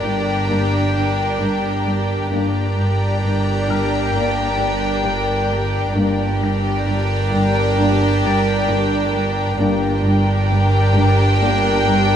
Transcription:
Already playing: G1 G2 D4 G4 A#4 D5 G5 A#5, impact
0.06 G2
0.49 G2 A#3 D4
0.96 G2
1.42 G2
1.87 G3
2.31 G1 G2 A#3 D4 G4 A#4 D5 G5 A#5
2.79 G2
3.24 G2
3.69 G2 F6
4.14 G2 A#3 D4
4.60 G2
5.05 G2
5.51 G3
5.94 G1 G2 A#3 D4 G4 A#4 D5 G5 A#5
6.43 G2 A#6
6.87 G2
7.33 G2
7.77 G2 A#3 D4
8.24 G2 A6
8.69 G2
9.15 G3
9.58 G1 G2 A#3 D4 G4 A#4 D5 G5 A#5
10.05 G2
10.51 G2
10.97 G2
11.42 G2 A#3 D4
11.88 G2

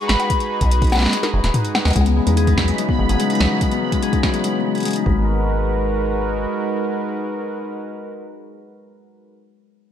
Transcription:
Already playing: G#3 D#4 F#4 G#4 B4
0.08 G#1 B5, snare
0.20 closed hi-hat, high bongo
0.22 high bongo
0.25 high bongo
0.27 kick, closed hi-hat, high bongo
0.40 closed hi-hat
0.61 B1, kick, closed hi-hat
0.71 closed hi-hat
0.82 kick, closed hi-hat
0.84 closed hi-hat
0.87 closed hi-hat
0.90 snare, closed hi-hat, high bongo, cabasa
0.95 snare, closed hi-hat, high bongo, cabasa
0.97 snare, high bongo, cabasa
1.02 snare, high bongo
1.06 snare
1.09 snare, high bongo
1.13 snare, closed hi-hat
1.23 snare, closed hi-hat, high bongo
1.34 F#1
1.44 D#1, snare, closed hi-hat
1.54 closed hi-hat, mid tom
1.65 closed hi-hat
1.75 snare, high bongo
1.85 D#2, snare, closed hi-hat, high bongo
1.88 closed hi-hat
1.91 closed hi-hat, high bongo
1.93 C#2 C#3 E3 G#3 B3 D#4, kick, closed hi-hat
1.96 B5, closed hi-hat, high bongo
2.01 high bongo
2.06 B3, closed hi-hat
2.16 G#3
2.27 E2 G#3, closed hi-hat
2.37 G#4, closed hi-hat
2.47 D#4, kick, closed hi-hat
2.58 F#3, kick, snare
2.68 G#3, closed hi-hat
2.78 G#3, closed hi-hat
2.89 B3, kick
2.99 G#1 G#3
3.09 G#1 G#4, closed hi-hat
3.20 G#3, closed hi-hat
3.30 D#4, closed hi-hat
3.35 closed hi-hat
3.40 C#2 F#3, snare, closed hi-hat
3.46 closed hi-hat
3.51 F#3
3.61 G#3, kick, closed hi-hat
3.72 B3, closed hi-hat
3.82 G#3
3.92 G#3, kick, closed hi-hat
4.02 G#4, closed hi-hat
4.13 D#4, kick, closed hi-hat
4.23 F#3, kick, snare
4.34 G#3, closed hi-hat
4.44 G#3, closed hi-hat
4.54 B3
4.65 G#3
4.75 G#4, closed hi-hat
4.78 closed hi-hat
4.80 closed hi-hat
4.83 G#3, closed hi-hat
4.85 closed hi-hat
4.88 closed hi-hat
4.91 closed hi-hat
4.93 D#4, closed hi-hat
4.96 closed hi-hat
5.06 G#1 G#3 D#4 F#4 A#4 B4, kick

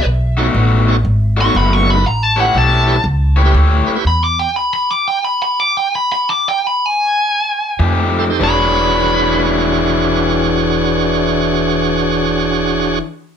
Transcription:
0.05 B1
0.37 B2 A3 D#4 F#4 A4 C#5
0.54 A1 B2 A3 D#4 F#4
0.87 D#4 F#4 A4 C#5
1.05 G#1
1.37 B2 A3 D#4 F#4 A4 C#5
1.41 C#6
1.45 D#4 F#4 A4 C#5
1.55 F#1 B2 A3 D#4 F#4 B5
1.73 C#6
1.86 A4 C#5
1.90 B5
1.95 D#4 F#4 A4 B4
2.04 A1 A#5
2.23 A5
2.36 A3 E4 G4 B4 C#5 F#5
2.55 B1 A3 E4 G4 C#5 A5
2.87 E4 G4 B4 C#5
3.04 C#2
3.37 A3 E4 G4 B4 C#5
3.45 E4 G4 B4 C#5
3.54 D2 A3 E4 G4 C#5
3.87 B4 C#5, muted upright bass stroke
3.95 E4 G4 B4 C#5
4.05 E2 B5
4.24 D6
4.39 G5
4.56 B5
4.74 B5
4.91 D6
5.08 G5
5.25 B5
5.43 B5
5.60 D6
5.77 G5
5.95 B5
6.12 B5
6.30 D6
6.49 G5
6.67 B5
6.86 G#5
7.79 F2 F3 A3 D#4 G4
8.19 A4 C5
8.30 D#4 G4 A4 C5
8.40 E1 E3 D4 F#4 G#4 C#5 B5

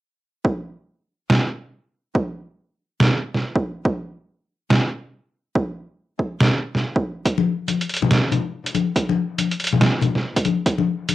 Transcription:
0.45 kick
1.30 snare
2.15 kick
3.00 snare
3.34 snare
3.56 kick
3.85 kick
4.70 snare
5.55 kick
6.19 kick
6.41 snare
6.75 snare
6.96 kick
7.26 kick, closed hi-hat
7.38 high conga
7.68 closed hi-hat, high conga
7.81 closed hi-hat
7.89 closed hi-hat
7.94 closed hi-hat
7.97 closed hi-hat
8.02 high conga, low conga
8.11 snare, closed hi-hat
8.32 closed hi-hat, high conga, low conga
8.66 closed hi-hat
8.75 closed hi-hat, high conga
8.96 kick, closed hi-hat
9.09 high conga
9.38 closed hi-hat, high conga
9.51 closed hi-hat
9.60 closed hi-hat
9.64 closed hi-hat
9.67 closed hi-hat
9.73 high conga, low conga
9.81 snare, closed hi-hat
10.01 closed hi-hat, high conga, low conga
10.15 snare
10.36 kick, closed hi-hat
10.45 closed hi-hat, high conga
10.66 kick, closed hi-hat
10.78 high conga
11.09 closed hi-hat, high conga

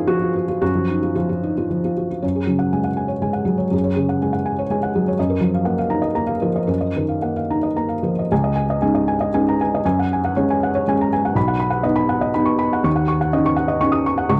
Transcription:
Already playing: F#2 F3 D#4 F4 G#4 A#4 B4
0.07 F3 F#4
0.22 F4
0.36 F#4
0.48 F4
0.62 F#2 F#4
0.75 F3
0.90 D#4
1.02 F4
1.15 F3 F4
1.29 F4
1.43 D#4
1.58 F4
1.70 F3
1.85 F4
1.97 F#4
2.11 F4
2.22 F#2 C#5
2.35 G#4
2.47 C#3 F#3
2.59 F#5
2.73 G#3 G#5
2.84 F#5
2.97 G#5
3.08 C#5
3.22 G#3 G#5
3.33 F#5
3.45 F#3 G#4
3.58 C#5
3.71 F#2 G#4
3.84 C#5
3.96 C#3 G#4
4.09 F#5
4.22 G#3 G#5
4.33 F#5
4.46 G#5
4.59 C#5
4.70 G#3 G#5
4.83 F#5
4.95 F#3 G#4
5.08 C#5
5.19 F#2 D#5
5.30 A#4
5.41 F3 F#3
5.54 F5
5.65 A#3 F#5
5.79 F5
5.90 D#4 A#5
6.02 D#5
6.15 A#3 A#5
6.27 F5
6.42 F3 A#4
6.56 D#5
6.67 F#2 A#4
6.81 D#5
6.96 D#3 A#4
7.09 F5
7.22 A#3 F#5
7.36 F5
7.50 D#4 A#5
7.63 D#5
7.76 A#3 A#5
7.89 F5
8.03 F3 A#4
8.19 D#5
8.32 C#2 G#5
8.44 D#5
8.56 G#5
8.70 D#5
8.82 G#3 C#4 D#4 G#5
8.95 D#5
9.08 G#5
9.21 D#5
9.34 G#3 C#4 D#4 G#5
9.49 A#5
9.61 G#5
9.75 D#5
9.85 F#2 G#5
9.99 F#5
10.13 G#5
10.25 F#5
10.36 G#3 C#4 C#5
10.50 G#5
10.63 F#5
10.75 C#5
10.88 G#3 C#4 G#5
11.01 A#5
11.13 G#5
11.25 F#5
11.35 B1 B5
11.48 F#5
11.60 B5
11.70 F#5
11.83 B3 D#4 D#5
11.96 B5
12.09 F#5
12.21 D#5
12.34 B3 D#4 B5
12.45 C#6
12.59 B5
12.73 F#5
12.84 D#2 C#6
12.96 F#5
13.08 C#6
13.21 F#5
13.33 C#4 D#4 D#5
13.46 C#6
13.56 F#5
13.68 D#5
13.81 C#4 D#4 C#6
13.92 D#6
14.06 C#6
14.18 F#5
14.29 C#2 C#6

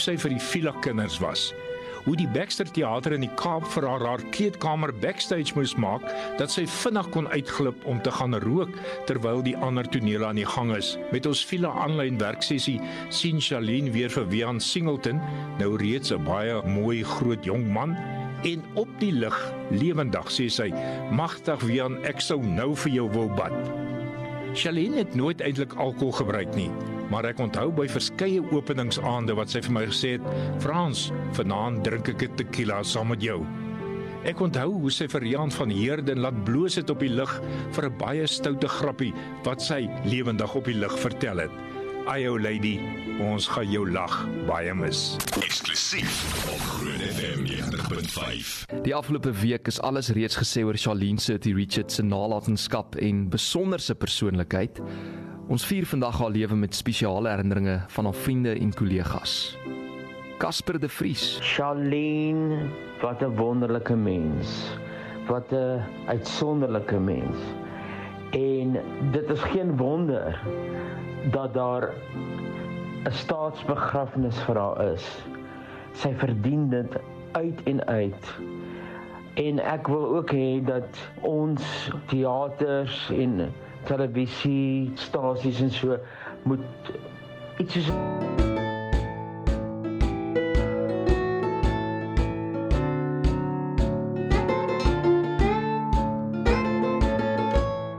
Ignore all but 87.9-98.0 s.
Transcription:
Already playing: A2 D3 F#3 C4 D4 A4
88.21 C4 E4
88.38 A2 E4, kick
88.56 A4
88.92 E3, kick
89.47 A2, kick
89.84 E4
90.01 E3 G4, kick
90.35 B4
90.55 A2 C#4 E4, kick
90.89 F#4
91.06 E3 F#4, kick
91.43 A4
91.63 A2 A4, kick
92.01 E4
92.17 E3, kick
92.54 C#4
92.71 D3 C4 F#4 A4, kick
93.24 F#3, kick
93.78 A2, kick
94.16 F#4
94.30 F#3 A4 C5, kick
94.48 A4 C5
94.68 A3 A4 C5
94.79 C4
94.85 D3 F4 A4, kick
95.03 F4 A4
95.23 F4 A4
95.39 A3 A4, kick
95.93 A2, kick
96.33 F4
96.45 A3 A4 C5, kick
96.65 A4 C5
96.82 C4 A4 C5
97.01 A2 C#4 A4, kick
97.19 C#4 A4
97.37 C#4 A4
97.54 E3 C#5, kick

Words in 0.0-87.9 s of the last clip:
sy vir die Villa kinders was hoe die Baxter Theater in die Kaap vir haar haar kleedkamer backstage moes maak dat sy vinnig kon uitglip om te gaan rook terwyl die ander tonele aan die gang is. Met ons villa aanlyn werksessie sien Charlene weer vir Wian Singleton, nou reeds 'n baie mooi groot jong man en op die lig lewendig sê sy: "Magtig Wian, ek sou nou vir jou wou bad." Charlene het nooit eintlik alkohol gebruik nie maar ek onthou by verskeie openingsaande wat sy vir my gesê het: "Frans, vanaand drink ek 'n tequila saam met jou." Ek onthou hoe sy vir Jan van Heerden laat bloos het op die lig vir 'n baie stoute grappie wat sy lewendig op die lig vertel het. Ai ou lady, ons gaan jou lag baie mis. Eksklusief op Groot FM 90.5. Die afgelope week is alles reeds gesê oor Charlene City Richards se nalatenskap en besonderse persoonlikheid. Ons vier vandag haar lewe met spesiale herinneringe van haar vriende en kollegas. Casper de Vries. Charlene, wat 'n wonderlike mens. Wat 'n uitsonderlike mens. En dit is geen wonder dat daar 'n staatsbegrafnis vir haar is. Sy verdien dit uit en uit. En ek wil ook hê dat ons teaters en televisie stasies en so moet iets soos